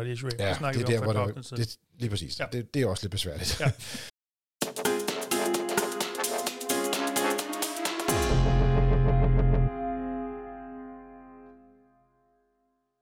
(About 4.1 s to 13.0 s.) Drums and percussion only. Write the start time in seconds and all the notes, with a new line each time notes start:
4.61 kick, closed hi-hat, cabasa
4.76 closed hi-hat, cabasa
4.85 cross-stick, closed hi-hat, open hi-hat, cabasa
4.99 cabasa
5.08 kick, snare, closed hi-hat, cabasa
5.22 closed hi-hat, cabasa
5.31 closed hi-hat, open hi-hat, cabasa
5.45 closed hi-hat, cabasa
5.54 kick, closed hi-hat, cabasa
5.69 snare, closed hi-hat, cabasa
5.78 cross-stick, closed hi-hat, open hi-hat, cabasa
5.92 closed hi-hat, cabasa
6.00 kick, snare, closed hi-hat, cabasa
6.15 closed hi-hat
6.24 closed hi-hat, open hi-hat, cabasa
6.38 cabasa
6.46 kick, closed hi-hat, open hi-hat, cabasa
6.61 closed hi-hat, cabasa
6.69 closed hi-hat, open hi-hat, cabasa
6.84 closed hi-hat, cabasa
6.93 kick, snare, closed hi-hat, cabasa
7.07 closed hi-hat, cabasa
7.16 closed hi-hat, open hi-hat, cabasa
7.30 closed hi-hat, cabasa
7.38 kick, closed hi-hat, cabasa
7.53 closed hi-hat, cabasa
7.62 kick, closed hi-hat, open hi-hat, cabasa
7.76 closed hi-hat, cabasa
7.85 kick, snare, closed hi-hat, cabasa
8.00 kick, closed hi-hat
8.08 kick, crash, cabasa
8.22 cabasa